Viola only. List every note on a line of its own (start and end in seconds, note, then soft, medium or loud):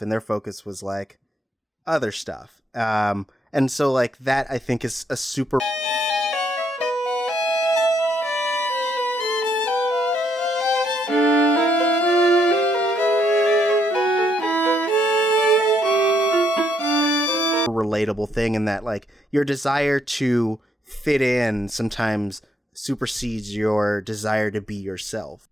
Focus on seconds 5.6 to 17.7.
11.09 11.57 D4 loud
11.56 12.02 E4 medium
12.03 12.52 F4 medium
12.51 12.98 G4 medium
12.98 13.91 G#4 medium
13.93 14.40 F#4 medium
14.41 14.88 E4 medium
14.90 15.83 A4 loud
15.84 16.31 G4 medium
16.32 16.40 F4 medium
16.57 16.65 E4 medium
16.81 17.28 D4 medium
17.29 17.66 E4 medium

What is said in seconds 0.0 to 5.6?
and their focus was like other stuff. Um, and so, like, that I think is a super